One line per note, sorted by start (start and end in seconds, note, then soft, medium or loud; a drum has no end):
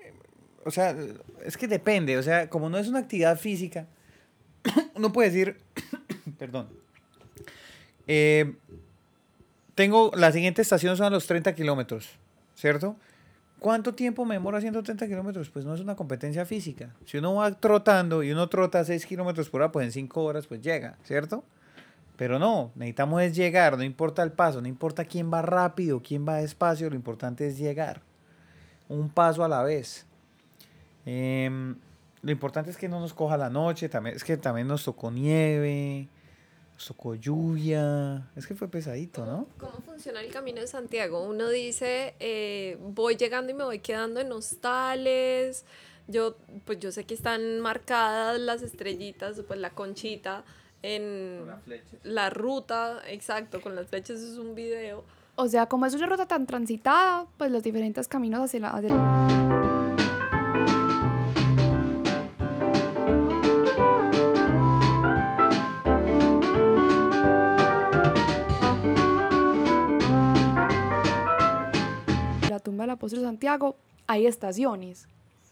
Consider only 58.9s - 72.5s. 58.94 59.49 C2 medium
58.94 59.15 C3 medium
58.94 59.16 G3 medium
58.94 59.63 G3 medium
58.94 59.16 B3 medium
58.94 59.63 C4 medium
58.94 59.16 E4 soft
58.94 59.16 G4 medium
58.94 brush sweep soft
58.94 kick soft
59.28 59.40 C3 medium
59.28 59.40 G3 medium
59.28 59.40 B3 medium
59.28 59.40 E4 medium
59.28 59.40 G4 medium
59.28 snare medium
59.28 hi-hat pedal medium
59.49 59.94 C4 medium
59.49 59.94 E4 medium
59.49 59.95 G4 medium
59.49 59.95 B4 medium
59.49 59.96 D5 medium
59.62 60.18 G1 medium
59.62 59.84 C3 medium
59.62 59.85 G3 medium
59.62 59.84 B3 medium
59.62 59.85 E4 medium
59.62 59.85 G4 medium
59.62 brush sweep soft
59.62 kick soft
59.98 60.09 C3 medium
59.98 60.09 G3 medium
59.98 60.09 B3 medium
59.98 60.09 E4 medium
59.98 60.10 G4 medium
59.98 60.19 B4 medium
59.98 snare medium
59.98 hi-hat pedal medium
60.20 60.32 C5 medium
60.32 60.87 A1 medium
60.32 60.53 E3 medium
60.32 60.54 G3 soft
60.32 60.54 C4 medium
60.32 60.54 E4 medium
60.32 60.53 A4 medium
60.32 60.54 A4 medium
60.32 brush sweep medium
60.32 kick soft
60.53 60.98 C4 medium
60.53 60.98 E4 medium
60.53 60.99 G4 medium
60.53 60.99 A4 medium
60.53 60.66 B4 medium
60.66 60.78 E3 medium
60.66 60.78 G3 medium
60.66 60.78 C4 medium
60.66 60.78 E4 medium
60.66 60.78 A4 medium
60.66 61.00 A4 medium
60.66 snare medium
60.66 hi-hat pedal medium
60.89 snare soft
61.01 61.30 B1 medium
61.01 61.23 E3 medium
61.01 61.23 G3 medium
61.01 61.23 C4 medium
61.01 61.23 E4 medium
61.01 61.23 A4 medium
61.01 brush sweep soft
61.01 kick soft
61.35 61.65 C2 medium
61.35 61.47 E3 medium
61.35 61.47 G3 medium
61.35 61.47 C4 medium
61.35 61.47 E4 medium
61.35 61.48 A4 medium
61.35 snare medium
61.35 hi-hat pedal medium
61.57 62.02 C4 medium
61.57 62.02 D4 medium
61.57 62.02 E4 medium
61.57 62.02 G4 medium
61.57 snare soft
61.70 62.25 D2 medium
61.70 61.92 D3 medium
61.70 61.92 G3 medium
61.70 61.92 C4 medium
61.70 61.92 D4 medium
61.70 61.92 G4 medium
61.70 brush sweep soft
61.70 kick soft
62.05 62.16 D3 medium
62.05 62.16 G3 medium
62.05 62.17 C4 medium
62.05 62.17 D4 medium
62.05 62.17 G4 medium
62.05 snare medium
62.05 hi-hat pedal medium
62.39 62.94 A1 medium
62.39 62.61 D3 medium
62.39 62.61 G3 medium
62.39 62.61 C4 medium
62.39 62.61 D4 medium
62.39 62.62 G4 medium
62.39 brush sweep medium
62.39 kick soft
62.60 62.72 C4 medium
62.60 62.72 D4 medium
62.60 62.72 E4 medium
62.60 62.72 G4 medium
62.74 62.85 D3 medium
62.74 62.85 G3 medium
62.74 62.86 C4 medium
62.74 62.86 D4 medium
62.74 62.86 G4 medium
62.74 snare medium
62.74 hi-hat pedal medium
62.95 63.07 A3 medium
62.95 63.07 C4 medium
62.95 63.07 D4 medium
62.95 63.07 G4 medium
63.07 63.64 D2 medium
63.07 63.30 D3 soft
63.07 63.30 G3 medium
63.07 63.30 A3 medium
63.07 63.30 C4 medium
63.07 63.32 D4 loud
63.07 63.30 D4 medium
63.07 63.30 G4 medium
63.07 brush sweep soft
63.07 kick soft
63.30 63.43 C4 medium
63.30 63.43 E4 medium
63.43 63.54 D3 medium
63.43 63.54 G3 medium
63.43 63.55 C4 medium
63.43 63.63 D4 medium
63.43 63.55 D4 medium
63.43 63.55 G4 medium
63.43 63.64 A4 loud
63.43 snare medium
63.43 hi-hat pedal soft
63.64 63.69 A4 medium
63.64 63.71 C5 loud
63.64 snare soft
63.77 64.33 A1 medium
63.77 63.99 D3 medium
63.77 63.99 G3 medium
63.77 63.99 C4 medium
63.77 63.99 D4 medium
63.77 63.98 G4 medium
63.77 64.00 G4 medium
63.77 64.02 B4 loud
63.77 brush sweep soft
63.77 kick soft
63.99 64.11 D4 medium
63.99 64.12 G4 loud
64.12 64.23 D3 medium
64.12 64.24 G3 medium
64.12 64.24 C4 medium
64.12 64.33 D4 medium
64.12 64.24 D4 medium
64.12 64.24 G4 medium
64.12 64.33 A4 medium
64.12 snare medium
64.12 hi-hat pedal soft
64.33 64.78 A3 medium
64.33 64.78 C4 medium
64.33 64.46 D4 medium
64.33 64.79 E4 medium
64.33 64.79 G4 medium
64.33 64.47 G4 medium
64.33 snare soft
64.46 65.02 C2 medium
64.46 64.68 C3 soft
64.46 64.68 E3 medium
64.46 64.69 G3 medium
64.46 65.12 C4 medium
64.46 64.69 C4 medium
64.46 64.69 E4 medium
64.46 65.12 E4 medium
64.46 64.69 A4 medium
64.46 brush sweep soft
64.46 kick soft
64.81 64.92 C3 medium
64.81 64.92 E3 medium
64.81 64.93 G3 medium
64.81 64.93 C4 medium
64.81 64.93 E4 medium
64.81 64.93 A4 medium
64.81 snare medium
64.81 hi-hat pedal medium
65.02 65.14 A3 medium
65.02 65.14 C4 medium
65.02 65.15 E4 medium
65.02 65.15 G4 medium
65.02 65.37 G5 loud
65.16 65.71 A2 medium
65.16 65.37 C3 medium
65.16 65.38 E3 medium
65.16 65.38 G3 medium
65.16 65.38 C4 medium
65.16 65.38 E4 medium
65.16 65.38 A4 medium
65.16 brush sweep medium
65.16 kick soft
65.37 65.49 A3 medium
65.37 65.49 C4 medium
65.37 65.49 E4 medium
65.37 65.49 G4 medium
65.37 65.50 E5 medium
65.50 65.62 C3 medium
65.50 65.62 E3 medium
65.50 65.62 G3 medium
65.50 65.62 C4 medium
65.50 65.62 E4 medium
65.50 65.62 A4 medium
65.50 65.78 C5 medium
65.50 snare medium
65.50 hi-hat pedal medium
65.84 66.40 D2 medium
65.84 66.06 D3 medium
65.84 66.81 F#3 medium
65.84 66.07 A3 medium
65.84 65.92 A3 medium
65.84 66.81 C4 medium
65.84 66.07 C4 medium
65.84 65.96 C4 loud
65.84 66.81 D4 medium
65.84 66.81 E4 medium
65.84 66.07 F#4 medium
65.84 66.07 A4 medium
65.84 brush sweep medium
65.84 kick soft
66.07 66.42 A3 medium
66.07 66.44 D4 medium
66.19 66.31 D3 medium
66.19 66.31 A3 medium
66.19 66.31 C4 medium
66.19 66.31 F#4 medium
66.19 66.31 A4 medium
66.19 snare medium
66.19 hi-hat pedal medium
66.42 66.54 D4 medium
66.42 66.56 F#4 loud
66.42 snare soft
66.54 67.10 A1 medium
66.54 66.76 D3 medium
66.54 66.76 A3 medium
66.54 66.76 C4 medium
66.54 66.76 E4 medium
66.54 66.76 F#4 medium
66.54 66.76 A4 loud
66.54 66.76 A4 medium
66.54 brush sweep medium
66.54 kick soft
66.76 67.09 D4 medium
66.76 67.12 F#4 medium
66.89 67.00 D3 medium
66.89 67.00 A3 medium
66.89 67.00 C4 medium
66.89 67.00 F#4 medium
66.89 67.01 A4 medium
66.89 snare medium
66.89 hi-hat pedal medium
67.10 68.27 D4 medium
67.10 68.27 G4 loud
67.10 snare soft
67.23 67.79 G1 medium
67.23 67.45 D3 medium
67.23 67.45 F#3 medium
67.23 67.43 G3 medium
67.23 67.43 B3 medium
67.23 67.45 B3 medium
67.23 67.43 D4 medium
67.23 67.45 D4 medium
67.23 67.44 F#4 medium
67.23 67.46 G4 medium
67.23 brush sweep medium
67.23 kick soft
67.58 67.69 D3 medium
67.58 67.69 F#3 medium
67.58 68.10 G3 medium
67.58 68.10 B3 medium
67.58 67.70 B3 medium
67.58 68.10 D4 medium
67.58 67.70 D4 medium
67.58 67.70 G4 medium
67.58 67.69 D5 medium
67.58 68.11 F#5 medium
67.58 snare medium
67.58 hi-hat pedal soft
67.69 67.80 A#4 medium
67.81 67.92 G4 medium
67.92 68.48 D2 medium
67.92 68.14 D3 medium
67.92 68.14 F#3 medium
67.92 68.14 B3 medium
67.92 68.14 D4 medium
67.92 68.04 F4 medium
67.92 68.15 G4 medium
67.92 high tom soft
68.04 68.15 D5 medium
68.04 high tom medium
68.15 68.26 A#4 loud
68.15 snare medium
68.27 68.38 D3 medium
68.27 68.39 F#3 medium
68.27 68.39 B3 medium
68.27 68.39 D4 medium
68.27 68.55 G4 medium
68.27 68.39 G4 medium
68.27 snare medium
68.27 hi-hat pedal medium
68.49 kick medium
68.49 crash medium
68.61 69.17 G1 medium
68.61 68.84 D3 medium
68.61 68.84 F#3 medium
68.61 68.68 G3 medium
68.61 68.71 B3 loud
68.61 68.84 B3 medium
68.61 68.84 D4 medium
68.61 68.84 G4 medium
68.61 brush sweep medium
68.61 kick soft
68.61 snare soft
68.83 68.95 A3 medium
68.83 68.95 D4 medium
68.95 69.08 D3 medium
68.95 69.08 F#3 medium
68.95 69.08 B3 medium
68.95 69.17 D4 medium
68.95 69.08 D4 medium
68.95 69.18 F#4 loud
68.95 69.08 G4 medium
68.95 kick soft
68.95 snare medium
68.95 hi-hat pedal medium
69.17 69.30 E4 medium
69.17 69.29 G4 loud
69.30 69.86 D2 medium
69.30 69.52 D3 medium
69.30 69.53 F#3 medium
69.30 69.53 B3 medium
69.30 69.51 D4 medium
69.30 69.53 D4 medium
69.30 69.51 F#4 loud
69.30 69.53 G4 medium
69.30 brush sweep medium
69.30 kick soft
69.30 snare soft
69.53 69.64 A3 medium
69.53 69.65 D4 medium
69.65 69.77 D3 medium
69.65 69.77 F#3 medium
69.65 69.85 B3 medium
69.65 69.77 B3 medium
69.65 69.77 D4 medium
69.65 69.86 E4 loud
69.65 69.77 G4 medium
69.65 kick soft
69.65 snare medium
69.65 hi-hat pedal soft
69.87 69.99 A3 medium
69.87 69.99 D4 medium
70.00 70.55 C2 medium
70.00 70.22 C3 medium
70.00 70.22 G3 medium
70.00 70.66 G3 medium
70.00 70.22 B3 medium
70.00 70.65 C4 medium
70.00 70.22 E4 medium
70.00 70.22 G4 medium
70.00 brush sweep medium
70.00 kick soft
70.00 snare soft
70.35 70.46 C3 medium
70.35 70.46 G3 medium
70.35 70.46 B3 medium
70.35 70.46 E4 medium
70.35 70.47 G4 medium
70.35 kick soft
70.35 snare medium
70.35 hi-hat pedal medium
70.56 70.68 G4 medium
70.56 70.68 C5 medium
70.69 71.25 G1 medium
70.69 70.91 C3 medium
70.69 70.91 G3 medium
70.69 70.91 B3 medium
70.69 70.91 E4 medium
70.69 70.89 G4 medium
70.69 70.91 G4 medium
70.69 70.91 C5 medium
70.69 brush sweep soft
70.69 kick soft
70.69 snare soft
70.91 71.03 A#4 medium
70.91 71.03 D5 medium
71.04 71.15 C3 medium
71.04 71.15 G3 medium
71.04 71.16 B3 medium
71.04 71.16 E4 medium
71.04 71.16 G4 medium
71.04 71.24 A#4 medium
71.04 71.26 D5 medium
71.04 kick soft
71.04 snare medium
71.04 hi-hat pedal medium
71.26 71.39 B4 medium
71.26 71.37 E5 medium
71.38 71.94 A1 medium
71.38 71.60 E3 medium
71.38 71.60 G3 medium
71.38 71.60 C4 medium
71.38 71.61 E4 medium
71.38 71.61 A4 medium
71.38 71.59 C5 medium
71.38 71.60 E5 loud
71.38 brush sweep medium
71.38 kick soft
71.38 snare soft
71.61 71.94 C5 medium
71.72 71.84 E3 medium
71.72 71.84 G3 medium
71.72 71.84 C4 medium
71.72 71.84 E4 medium
71.72 71.85 A4 medium
71.72 kick soft
71.72 snare medium
71.72 hi-hat pedal medium
72.07 72.49 E1 medium
72.07 72.29 E3 medium
72.07 72.29 G3 medium
72.07 72.29 C4 medium
72.07 72.29 E4 medium
72.07 72.29 A4 medium
72.07 brush sweep medium
72.07 kick soft
72.07 snare soft
72.42 72.49 E3 medium
72.42 72.49 G3 medium
72.42 72.49 C4 medium
72.42 72.49 E4 medium
72.42 72.49 A4 medium
72.42 kick soft
72.42 snare medium
72.42 hi-hat pedal medium